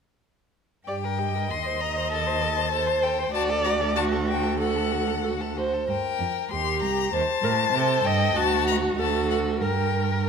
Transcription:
0.87 G2 G4 D5 G5
1.04 A#4
1.19 G4 D#5
1.35 A#4
1.51 D#2 D#5 C6
1.66 C5
1.81 D#5 A#5
1.96 C5
2.11 A4 A5
2.26 C5
2.42 A4
2.57 C5
2.72 A4 C5
2.87 C5
3.03 A4 G5
3.19 C5
3.33 D2 F#4 D5 A5
3.50 A4
3.64 F#4 A#5
3.81 A4
3.96 F#4 A5
4.12 A4
4.28 F#4 G5
4.44 A4
4.59 F#4 A4 F#5
4.76 A4
4.92 F#4
5.08 A4
5.23 F#4 A4
5.41 A4
5.56 F#4 C5
5.74 A4
5.88 G2 A#4 G5
6.19 F2
6.51 D#2 G4 C6
6.81 C2 A#5
7.12 D#2 C5 A5
7.42 A2 A#4
7.73 C3 A4 C5
8.04 G2 D#5 G5
8.35 D2 F#4 A5
8.67 A#5
8.97 D2 F#4 A4 A5
9.30 F#5
9.61 G2 A#4 G5

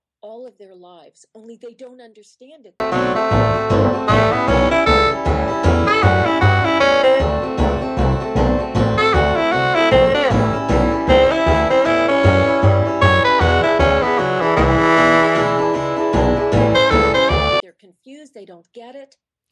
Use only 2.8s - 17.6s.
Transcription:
Already playing: A3 C4 F#4
2.91 B1 D3 F#3 A3 C4 F#4
3.15 A3 C4 F#4, muted upright bass stroke
3.30 A1 D3 A3 C4 F#4
3.53 A3 C4 F#4, muted upright bass stroke
3.69 G1 D3 A3 C4 F#4
3.93 A3 C4 F#4, muted upright bass stroke
4.08 A1 A2 E3 G3 A3 C#4 E4
4.31 G3 B3 C#4 E4, muted upright bass stroke
4.48 B1 A2 E3 G3 C#4 E4
4.70 G3 C#4 E4, muted upright bass stroke
4.86 C#2 E3 G3 C#4 E4 A4
5.09 G3 C#4 E4, muted upright bass stroke
5.25 D2 A2 E3 G3 C#4 E4
5.48 G3 C#4 E4, muted upright bass stroke
5.63 E2 A2 E3 G3 C#4 E4
5.86 G3 C#4 E4 A4, muted upright bass stroke
6.02 F#2 A2 E3 G3 C#4 E4 F#4
6.25 G3 C#4 E4, muted upright bass stroke
6.41 G2 E3 G3 C#4 E4 F#4
6.64 G3 C#4 E4, muted upright bass stroke
6.80 E2 A2 E3 G3 C#4 E4
7.03 G3 C4 C#4 E4, muted upright bass stroke
7.19 D2 D3 A3 C4 F#4
7.42 A3 C4 F#4, muted upright bass stroke
7.57 C#2 D3 A3 C4 F#4
7.81 A3 C4 F#4, muted upright bass stroke
7.97 C2 D3 A3 C4 F#4
8.20 A3 C4 F#4, muted upright bass stroke
8.35 B1 D3 A3 C4 F#4
8.59 A3 C4 F#4, muted upright bass stroke
8.74 A1 D3 A3 C4 F#4
8.98 A3 C4 F#4 A4, muted upright bass stroke
9.13 D2 D3 A3 C4 F#4
9.36 A3 C4 E4 F#4
9.52 C2 D3 A3 C4 F#4
9.75 A3 C4 E4 F#4, muted upright bass stroke
9.91 A#1 D3 A3 C4 F#4
10.14 A3 C4 D4 F#4, muted upright bass stroke
10.30 A1 A2 E3 G3 C#4 E4
10.53 G3 C#4 E4, muted upright bass stroke
10.68 B1 A2 E3 G3 C#4 E4
10.92 G3 C#4 E4, muted upright bass stroke
11.07 C#2 E3 G3 C4 C#4 E4
11.30 G3 C#4 E4, muted upright bass stroke
11.46 D2 A2 E3 G3 C#4 E4
11.69 G3 C4 C#4 E4, muted upright bass stroke
11.85 E2 A2 E3 G3 C#4 E4
12.07 G3 C#4 E4, muted upright bass stroke
12.23 F#2 A2 E3 G3 C#4 E4
12.46 G3 C#4 E4, muted upright bass stroke
12.62 G2 E3 G3 C#4 E4
12.85 G3 C#4 E4, muted upright bass stroke
13.01 F#2 A2 E3 G3 C#4 E4 C#5
13.24 G3 C#4 E4 B4
13.40 E2 B2 E3 G#3 D4 E4 F#4
13.63 E3 G#3 D4 E4, muted upright bass stroke
13.79 D2 E2 B2 E3 G#3 C#4 D4 E4
14.02 E3 G#3 B3 D4 E4, muted upright bass stroke
14.17 C#2 E3 F#3 G#3 D4 E4
14.41 E3 G#3 D4 E4, muted upright bass stroke
14.56 C2 E2 B2 E3 G#3 D4 E4
14.80 E3 G#3 D4 E4
14.96 B1 E2 B2 E3 G#3 D4 E4
15.19 E3 G#3 D4 E4, muted upright bass stroke
15.35 D2 E2 B2 E3 G#3 D4 E4
15.58 E3 G#3 D4 E4, muted upright bass stroke
15.73 C#2 E3 G#3 D4 E4
15.96 E3 G#3 D4 E4, muted upright bass stroke
16.12 B1 E2 B2 E3 G#3 D4 E4
16.36 E3 G#3 D4 E4, muted upright bass stroke
16.52 A1 A2 E3 G3 C#4 E4
16.75 G3 C#4 E4 C5, muted upright bass stroke
16.90 C#2 A2 E3 G3 C#4 E4 A4
17.14 G3 C#4 E4 C5, muted upright bass stroke
17.29 D2 D3 A3 C4 F#4 D5
17.52 A3 C4 F#4, muted upright bass stroke

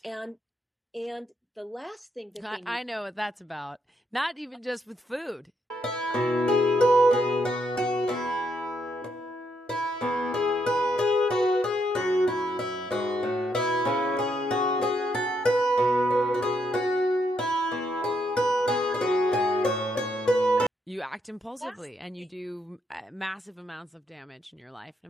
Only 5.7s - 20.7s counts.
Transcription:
Already playing: E4 A4
5.84 E4
6.14 B2 E3
6.48 G#4
6.81 B4
7.11 B2 G#4
7.45 F#4
7.77 F#4
8.08 E2 E4
9.04 muted twelve-string acoustic guitar stroke
9.69 E4
10.01 E2 B3
10.34 G#4
10.66 B4
10.98 G#4, muted twelve-string acoustic guitar stroke
11.30 F#4
11.64 G#4
11.95 F#2 F#4
12.28 E4
12.59 E4
12.91 G#2 F#4
13.23 A2
13.55 B2 E4
13.85 C#3 C#4
14.19 G#4
14.51 F#4
14.81 G#4, muted twelve-string acoustic guitar stroke
15.15 A4
15.45 B4
15.77 B2
16.10 C#4
16.34 F#4
16.42 G#4
16.74 F#4, muted twelve-string acoustic guitar stroke
17.39 E4
17.71 E2
18.04 G#4
18.37 B4
18.68 E2 G#4
18.94 G#4
19.01 F#2 F#4
19.32 G#2 G#4
19.64 A2 C#5
19.97 C#5
20.28 B4
20.60 F#2 A4

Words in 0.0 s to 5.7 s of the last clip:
And and the last thing that I, need, I know what that's about. Not even just with food.